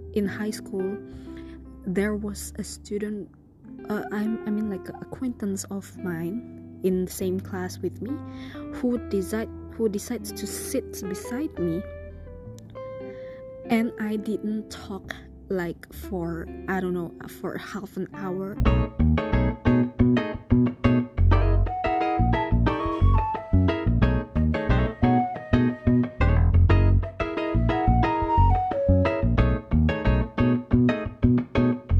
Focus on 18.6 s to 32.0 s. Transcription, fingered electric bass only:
X:1
M:4/4
L:1/16
Q:1/4=90
K:B
V:1 name="Fingered electric bass" clef=bass
B,,, z D,, z B,,, z B,, z B,, z2 B,, z B,, z ^E,,, | F,,,2 z3 A,,, z A,,, z2 F,,, z2 F,, z A,,, | B,,, z D,, z B,,, z B,, z2 B,, z B,, z D,,, E,,, ^E,,, | F,,,2 z3 A,,, z A,,, z2 F,,, z2 F,, z A,,, |
B,,, z D,, z B,,, z B,, z B,, z2 B,, z B,, z ^E,,, |]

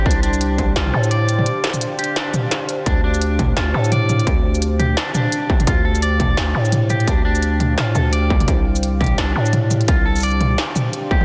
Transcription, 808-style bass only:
X:1
M:4/4
L:1/8
Q:"Swing 16ths" 1/4=171
K:Dm
V:1 name="808-style bass" clef=bass
C,,4 C,, A,,3 | z8 | D,,4 D,, A,,3 | D,,4 z4 |
D,,4 D,, A,,3 | D,,4 A,, D,,3 | C,,4 C,, A,,3 | C,,4 z4 |]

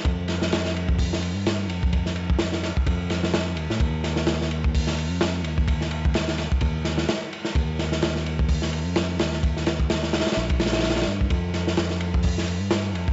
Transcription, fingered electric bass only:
X:1
M:4/4
L:1/16
Q:"Swing 16ths" 1/4=128
K:Eblyd
V:1 name="Fingered electric bass" clef=bass
F,,8- F,,3 G,,3 F,,2- | F,,6- F,, z F,,6 E,, A,, | E,,8- E,,3 F,,3 E,,2- | E,,6- E,, z E,,4 z4 |
E,,8- E,,3 F,,3 E,,2- | E,,6- E,, z B,,,6 G,,2 | F,,8- F,,3 G,,3 F,,2 |]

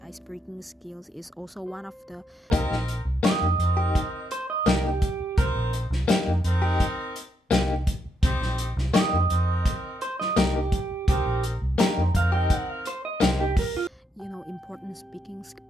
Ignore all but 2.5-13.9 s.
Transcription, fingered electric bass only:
X:1
M:4/4
L:1/16
Q:1/4=84
K:Cm
V:1 name="Fingered electric bass" clef=bass
C,, B,,,2 C,, z F,, F,,2 z4 C,,2 z2 | C,, B,,,2 C,, z F,, F,,2 z4 C,,2 z2 | C,, B,,,2 C,, z F,, F,,2 z4 C,,2 z2 | C,, B,,,2 C,, z F,, F,,2 z4 C,,2 z2 |]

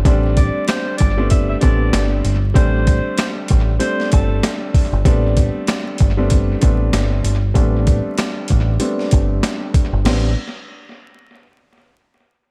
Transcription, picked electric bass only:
X:1
M:4/4
L:1/16
Q:"Swing 16ths" 1/4=96
K:Am
V:1 name="Picked electric bass" clef=bass
A,,,3 z3 G,,,4 A,,,2 G,,,2 G,,,2 | A,,,3 z3 A,,,2 z2 G,,,2 z3 G,,, | A,,,3 z3 G,,,4 A,,,2 G,,,2 G,,,2 | A,,,3 z3 A,,,2 z2 G,,,2 z3 G,,, |
A,,,2 z12 z2 |]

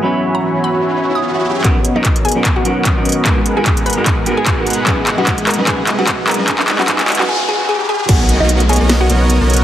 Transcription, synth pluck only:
X:1
M:4/4
L:1/16
Q:"Swing 16ths" 1/4=149
K:B
V:1 name="Synth pluck"
z3 a2 z b2 z3 d'4 z | [Ff]2 z [Dd]2 z [Gg]2 z [Ff]2 z4 z | z3 [Gg]2 z [Bb]2 z3 [Gg]4 z | [Gg]2 z [Ff]2 z [Aa]2 [Gg]2 z [Ff]2 z [Aa]2 |
[Gg]2 z [Ff] [Gg]2 z [Ff] [Gg]2 [Gg]2 [Gg]2 [Gg]2 | [Ff]2 z [Dd]2 z [Gg]2 z [Ff]2 z4 z |]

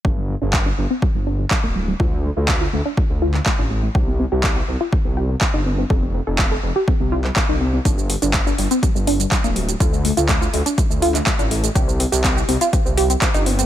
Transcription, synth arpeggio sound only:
X:1
M:4/4
L:1/16
Q:1/4=123
K:Dphr
V:1 name="Synth arpeggio sound"
D G, G, D G, D G, C G, G, D G, G, B, G, G, | F A, A, F A, F A, D A, A, F A, A, D A, A, | G C C G C G C F C C G C C E C C | A C C A C A C G C C F C C E C C |
D G, G, D G, D G, C G, G, D G, G, B, G, G, | F A, A, F A, F A, D A, A, F A, A, D A, A, | G C C G C G C F C C G C C E C C |]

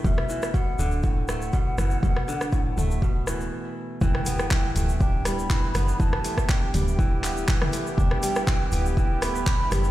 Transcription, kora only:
X:1
M:4/4
L:1/8
Q:"Swing 16ths" 1/4=121
K:Em
V:1 name="Kora" clef=bass
B,, E, B,, D, A,, A, B,, E, | B,, D, A,, A, B,, E, z2 | E, B, E, A, D G, E, B, | E, A, D G, E, B, E, A, |
D G, E, B, E, A, D G, |]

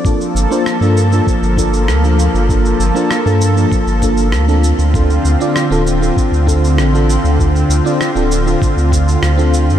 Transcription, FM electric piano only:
X:1
M:4/4
L:1/16
Q:1/4=98
K:Gm
V:1 name="FM electric piano"
[B,DFA]3 [B,DFc]2 [B,DFA]2 [B,DFA] z2 [B,DFA]2 z [B,DFA]3 | [B,DFA]3 [B,DFc]2 [B,DFA]2 [B,DFA] z2 [B,DFA]2 z [CDFA]3 | [CDFA]3 [CDFd]2 [CDFA]2 [CDFA] z2 [CDFA]2 z [CDFA]3 | [CDFA]3 [CDFd]2 [CDFA]2 [CDFA] z4 z [CDFA]3 |]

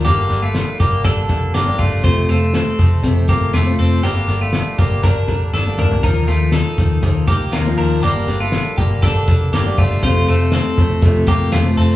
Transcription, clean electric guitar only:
X:1
M:4/4
L:1/16
Q:1/4=120
K:Gm
V:1 name="Clean electric guitar"
[B,G]3 [A,F]3 [B,G]2 [DA]4 [B,G]2 [A,F]2 | [Fc]2 [A,F]2 [CA]6 [B,G]2 [A,F]2 [CA]2 | [B,G]3 [A,F]3 [B,G]2 [DB]4 [DA]2 [DB]2 | [EB]2 [A,F]2 [EA]6 [B,G]2 [B,F]2 [DB]2 |
[B,G]3 [A,F]3 [B,G]2 [DA]4 [B,G]2 [A,F]2 | [Fc]2 [A,F]2 [CA]6 [B,G]2 [A,F]2 [CA]2 |]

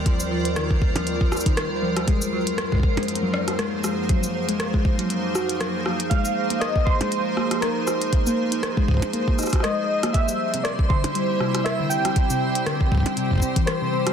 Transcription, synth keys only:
X:1
M:4/4
L:1/8
Q:"Swing 16ths" 1/4=119
K:Ablyd
V:1 name="Synth keys"
z8 | z8 | z8 | f2 e c3 B c- |
c6 e2 | =e2 d c3 e g- | g6 c2 |]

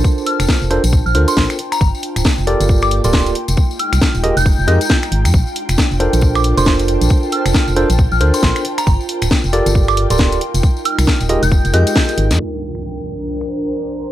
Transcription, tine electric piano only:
X:1
M:4/4
L:1/16
Q:"Swing 16ths" 1/4=136
K:Bb
V:1 name="Tine electric piano"
[DFABc]6 [DFABc] z3 [DFABc]4 z2 | z6 [FGABd]4- [FGABd] [FGABd]3 z2 | z6 [FG_ABe] z3 [FGABe] z4 z | z6 [DFABc]4- [DFABc] [DFABc]4- [DFABc]- |
[DFABc]6 [DFABc] z3 [DFABc]4 z2 | z6 [FGABd]4- [FGABd] [FGABd]3 z2 | z6 [FG_ABe] z3 [FGABe]6 | z16 |]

